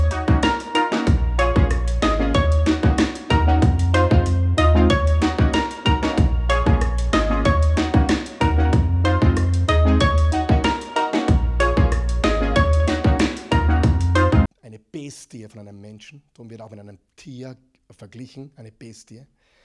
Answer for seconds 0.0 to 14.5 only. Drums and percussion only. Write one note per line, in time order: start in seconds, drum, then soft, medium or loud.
0.11 closed hi-hat medium
0.28 kick medium
0.43 cross-stick medium
0.43 snare loud
0.43 closed hi-hat medium
0.60 closed hi-hat soft
0.75 closed hi-hat medium
0.92 snare medium
1.07 kick loud
1.07 closed hi-hat medium
1.39 closed hi-hat medium
1.56 kick medium
1.71 cross-stick medium
1.71 closed hi-hat medium
1.88 closed hi-hat soft
2.02 snare loud
2.02 closed hi-hat medium
2.34 kick medium
2.34 closed hi-hat medium
2.52 closed hi-hat soft
2.66 snare medium
2.66 closed hi-hat medium
2.83 kick medium
2.98 cross-stick medium
2.98 snare loud
2.98 closed hi-hat medium
3.15 closed hi-hat soft
3.30 kick medium
3.30 closed hi-hat medium
3.62 kick loud
3.62 closed hi-hat medium
3.79 closed hi-hat soft
3.94 closed hi-hat medium
4.11 kick loud
4.26 closed hi-hat medium
4.58 closed hi-hat medium
4.90 kick medium
4.90 closed hi-hat medium
5.07 closed hi-hat soft
5.22 snare medium
5.22 closed hi-hat medium
5.39 kick medium
5.54 snare loud
5.54 closed hi-hat medium
5.71 closed hi-hat soft
5.86 kick medium
5.86 closed hi-hat medium
6.03 snare medium
6.18 kick loud
6.18 closed hi-hat medium
6.50 closed hi-hat medium
6.66 kick medium
6.81 cross-stick medium
6.81 closed hi-hat medium
6.98 closed hi-hat medium
7.13 snare loud
7.13 closed hi-hat medium
7.45 kick medium
7.45 closed hi-hat medium
7.63 closed hi-hat medium
7.77 snare medium
7.77 closed hi-hat medium
7.94 kick medium
8.09 cross-stick medium
8.09 snare loud
8.09 closed hi-hat medium
8.26 closed hi-hat soft
8.41 kick medium
8.41 closed hi-hat medium
8.73 kick loud
8.73 closed hi-hat medium
9.05 closed hi-hat medium
9.22 kick medium
9.37 cross-stick medium
9.37 closed hi-hat medium
9.54 closed hi-hat soft
9.69 closed hi-hat medium
10.00 kick medium
10.00 closed hi-hat medium
10.18 closed hi-hat soft
10.32 closed hi-hat medium
10.49 kick medium
10.64 cross-stick medium
10.64 snare loud
10.64 closed hi-hat medium
10.81 closed hi-hat soft
10.96 closed hi-hat medium
11.13 snare medium
11.28 kick loud
11.28 closed hi-hat medium
11.60 closed hi-hat medium
11.77 kick medium
11.92 cross-stick medium
11.92 closed hi-hat medium
12.09 closed hi-hat soft
12.24 snare loud
12.24 closed hi-hat medium
12.56 kick medium
12.56 closed hi-hat medium
12.73 closed hi-hat medium
12.88 snare medium
12.88 closed hi-hat medium
13.04 kick medium
13.19 cross-stick medium
13.19 snare loud
13.19 closed hi-hat medium
13.37 closed hi-hat soft
13.52 kick medium
13.52 closed hi-hat medium
13.83 kick loud
13.83 closed hi-hat medium
14.01 closed hi-hat medium
14.16 closed hi-hat medium
14.32 kick medium